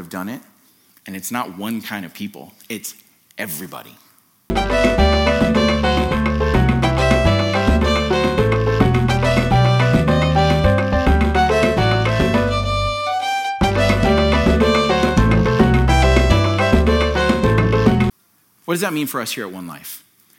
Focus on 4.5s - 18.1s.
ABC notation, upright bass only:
X:1
M:4/4
L:1/8
Q:1/4=212
K:G
V:1 name="Upright bass" clef=bass
G,,,3 D,,3 D,,2- | D,,3 D,,3 C,,2- | C,,3 G,,3 D,,2- | D,,3 A,,,3 E,,,2- |
E,,,3 B,,,3 _E,,2- | _E,,3 G,,2 E,, D,,2- | D,,3 A,,,3 G,,,2- | G,,,3 z4 z |
G,,,3 D,,3 D,,2- | D,,3 A,,,2 B,,, C,,2- | C,,3 G,,3 D,,2- | D,,3 A,,,3 E,,,2 |]